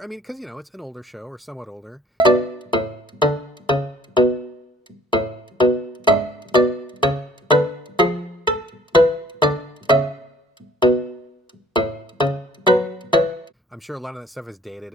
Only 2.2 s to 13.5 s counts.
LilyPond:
<<
  \new Staff \with { instrumentName = "Harpsichord" } { \time 4/4 \key a \major \tempo 4 = 63 << { d''1 | e''8 d''8 cis''8 b'8 gis'8 a'8 b'8 d''8 | e''2. b'8 cis''8 | } \\ { d'1 | d'1 | cis'1 | } >> }
  \new Staff \with { instrumentName = "Harpsichord" } { \clef bass \time 4/4 \key a \major b,8 a,8 d8 cis8 b,4 a,8 b,8 | gis,8 b,8 cis8 d8 eis4 e8 d8 | cis4 b,4 a,8 cis8 fis8 e8 | }
>>